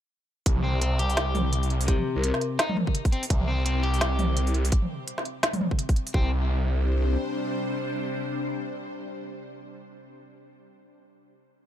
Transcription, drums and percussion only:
0.46 kick, closed hi-hat
0.56 mid tom
0.81 closed hi-hat
0.99 closed hi-hat
1.10 open hi-hat
1.17 snare, closed hi-hat
1.35 mid tom, open hi-hat
1.53 closed hi-hat
1.63 open hi-hat
1.70 closed hi-hat
1.81 open hi-hat
1.88 kick, closed hi-hat
1.98 mid tom
2.24 closed hi-hat
2.34 snare
2.41 closed hi-hat
2.59 snare, closed hi-hat
2.69 mid tom
2.77 mid tom
2.87 kick
2.95 closed hi-hat
3.05 kick, open hi-hat
3.12 closed hi-hat
3.23 open hi-hat
3.30 kick, closed hi-hat
3.41 mid tom
3.66 closed hi-hat
3.83 closed hi-hat
3.94 open hi-hat
4.01 snare, closed hi-hat
4.19 mid tom, open hi-hat
4.37 closed hi-hat
4.47 open hi-hat
4.54 closed hi-hat
4.65 open hi-hat
4.72 kick, closed hi-hat
4.82 mid tom
5.08 closed hi-hat
5.18 snare
5.25 closed hi-hat
5.43 snare, closed hi-hat
5.53 mid tom, open hi-hat
5.61 mid tom
5.71 kick
5.79 closed hi-hat
5.89 kick, open hi-hat
5.96 closed hi-hat
6.07 open hi-hat
6.14 kick

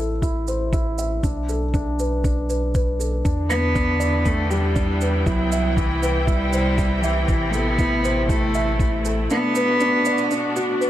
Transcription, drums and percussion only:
0.22 kick, shaker
0.47 shaker
0.73 kick, shaker
0.98 shaker
1.23 kick, shaker
1.49 shaker
1.74 kick, shaker
1.99 shaker
2.24 kick, shaker
2.50 shaker
2.75 kick, shaker
3.00 shaker
3.25 kick, shaker
3.50 shaker
3.76 kick, shaker
4.01 shaker
4.26 kick, shaker
4.51 shaker
4.76 kick, shaker
5.01 shaker
5.26 kick, shaker
5.52 shaker
5.77 kick, shaker
6.03 shaker
6.27 kick, shaker
6.53 shaker
6.78 kick, shaker
7.03 shaker
7.28 kick, shaker
7.53 shaker
7.79 kick, shaker
8.05 shaker
8.29 kick, shaker
8.54 shaker
8.79 kick, shaker
9.05 shaker
9.30 shaker
9.55 shaker
9.80 shaker
10.05 shaker
10.18 shaker
10.31 shaker
10.56 shaker
10.82 shaker

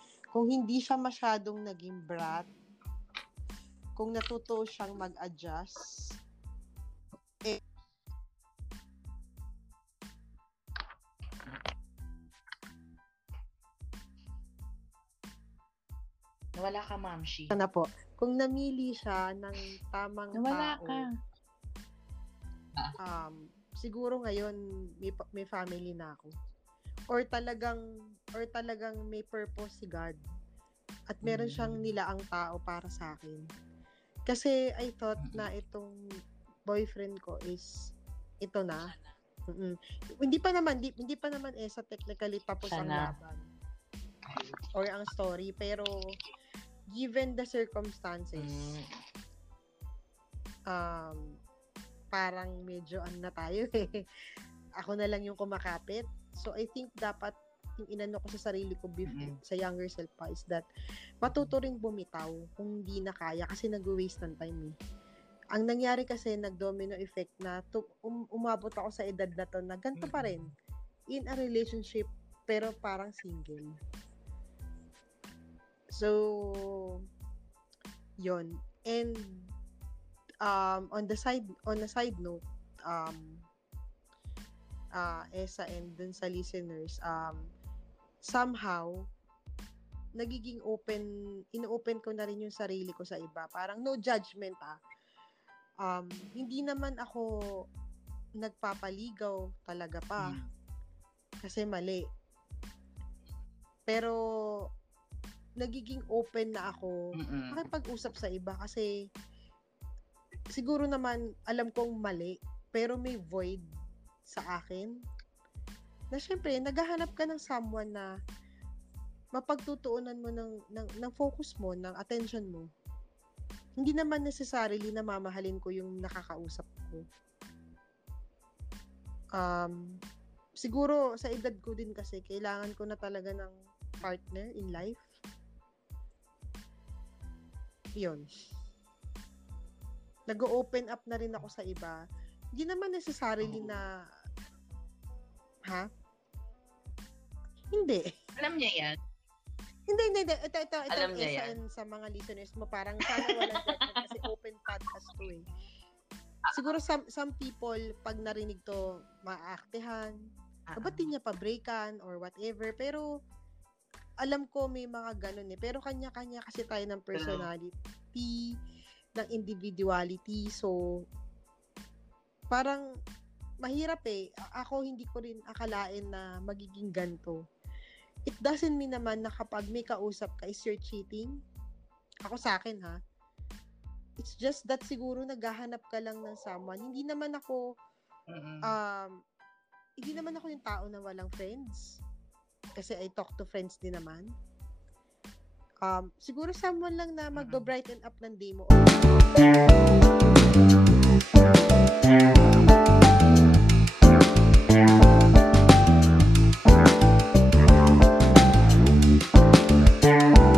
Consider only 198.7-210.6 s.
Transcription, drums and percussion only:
198.87 snare, ride
199.02 ride
199.20 kick, ride
199.36 hi-hat pedal
199.54 ride
199.69 kick, ride
199.87 ride
200.02 kick, hi-hat pedal
200.20 ride
200.36 snare, ride
200.53 ride
200.69 hi-hat pedal
200.86 ride
201.03 ride
201.20 ride
201.36 kick, hi-hat pedal
201.54 snare, ride
201.69 ride
201.87 ride
202.02 hi-hat pedal
202.20 ride
202.35 kick, ride
202.53 ride
202.68 kick, hi-hat pedal
202.86 ride
203.02 snare, ride
203.20 ride
203.35 hi-hat pedal
203.54 ride
203.69 ride
203.87 ride
204.02 kick, hi-hat pedal
204.21 snare, ride
204.36 ride
204.54 kick, ride
204.70 hi-hat pedal
204.88 snare, ride
205.03 kick, ride
205.21 ride
205.36 kick, hi-hat pedal
205.54 snare, ride
205.69 snare, ride
205.87 ride
206.02 hi-hat pedal
206.20 ride
206.35 ride
206.53 ride
206.68 kick, hi-hat pedal
206.85 snare, ride
207.01 ride
207.19 ride
207.35 hi-hat pedal
207.52 ride
207.68 kick, ride
207.87 ride
208.02 kick, hi-hat pedal
208.20 snare, ride
208.36 snare, ride
208.53 ride
208.69 hi-hat pedal
208.86 ride
209.02 ride
209.21 snare, ride
209.36 kick, hi-hat pedal
209.53 snare, ride
209.69 ride
209.87 kick, ride
210.02 hi-hat pedal
210.20 ride
210.36 kick, ride
210.54 ride

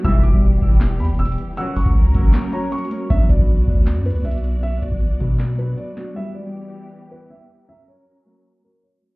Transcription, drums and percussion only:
0.04 kick, closed hi-hat
0.24 kick, closed hi-hat
0.33 kick
0.62 kick
0.81 snare, clap, closed hi-hat
1.00 closed hi-hat
1.05 closed hi-hat
1.10 closed hi-hat
1.14 closed hi-hat
1.19 closed hi-hat
1.25 closed hi-hat
1.32 closed hi-hat
1.38 closed hi-hat
1.57 closed hi-hat
1.76 closed hi-hat, open hi-hat
1.81 closed hi-hat
1.86 kick, closed hi-hat
1.91 closed hi-hat
2.15 kick, closed hi-hat
2.34 snare, clap, closed hi-hat
2.53 closed hi-hat
2.72 closed hi-hat
2.78 closed hi-hat
2.85 closed hi-hat
2.91 closed hi-hat
3.10 kick, closed hi-hat
3.29 kick, closed hi-hat
3.39 kick
3.68 kick
3.87 snare, clap, closed hi-hat
4.06 closed hi-hat
4.11 closed hi-hat
4.15 closed hi-hat
4.20 closed hi-hat
4.25 closed hi-hat
4.31 closed hi-hat
4.38 closed hi-hat
4.44 closed hi-hat
4.63 closed hi-hat
4.82 closed hi-hat
4.92 kick
5.20 kick, closed hi-hat
5.39 snare, clap, closed hi-hat
5.59 closed hi-hat
5.78 closed hi-hat
5.97 snare, closed hi-hat

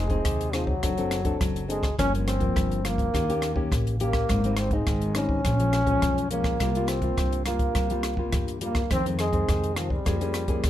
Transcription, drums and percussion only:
0.10 kick, closed hi-hat
0.25 kick, cross-stick, closed hi-hat
0.41 closed hi-hat
0.53 cross-stick, closed hi-hat
0.67 kick
0.83 kick, cross-stick, closed hi-hat
0.98 closed hi-hat
1.11 cross-stick, closed hi-hat
1.25 kick, closed hi-hat
1.41 kick, cross-stick, closed hi-hat
1.56 closed hi-hat
1.70 closed hi-hat
1.83 kick, cross-stick, closed hi-hat
1.99 kick, cross-stick, closed hi-hat
2.15 closed hi-hat
2.28 cross-stick, closed hi-hat
2.40 kick, closed hi-hat
2.56 kick, cross-stick, closed hi-hat
2.72 closed hi-hat
2.85 cross-stick, closed hi-hat
2.98 kick, closed hi-hat
3.14 kick, cross-stick, closed hi-hat
3.30 closed hi-hat
3.42 cross-stick, closed hi-hat
3.56 kick
3.72 kick, cross-stick, closed hi-hat
3.87 closed hi-hat
4.00 closed hi-hat
4.13 kick, cross-stick, closed hi-hat
4.29 kick, cross-stick, closed hi-hat
4.44 closed hi-hat
4.57 cross-stick, closed hi-hat
4.71 kick, closed hi-hat
4.87 kick, cross-stick, closed hi-hat
5.02 closed hi-hat
5.15 cross-stick, closed hi-hat
5.29 kick
5.45 kick, cross-stick, closed hi-hat
5.60 closed hi-hat
5.73 cross-stick, closed hi-hat
5.87 kick, closed hi-hat
6.02 kick, cross-stick, closed hi-hat
6.18 closed hi-hat
6.31 closed hi-hat
6.44 kick, cross-stick, closed hi-hat
6.60 kick, cross-stick, closed hi-hat
6.75 closed hi-hat
6.88 cross-stick, closed hi-hat
7.02 kick, closed hi-hat
7.18 kick, cross-stick, closed hi-hat
7.33 closed hi-hat
7.46 cross-stick, closed hi-hat
7.59 kick, closed hi-hat
7.75 kick, cross-stick, closed hi-hat
7.90 closed hi-hat
8.03 cross-stick, closed hi-hat
8.17 kick
8.32 kick, cross-stick, closed hi-hat
8.48 closed hi-hat
8.61 closed hi-hat
8.75 kick, cross-stick, closed hi-hat
8.91 kick, cross-stick, closed hi-hat
9.06 closed hi-hat
9.19 cross-stick, closed hi-hat
9.33 kick, closed hi-hat
9.48 kick, cross-stick, closed hi-hat
9.64 closed hi-hat
9.76 cross-stick, closed hi-hat
9.90 kick
10.06 kick, cross-stick, closed hi-hat
10.21 closed hi-hat
10.34 cross-stick, closed hi-hat
10.48 kick, closed hi-hat
10.64 kick, cross-stick, closed hi-hat

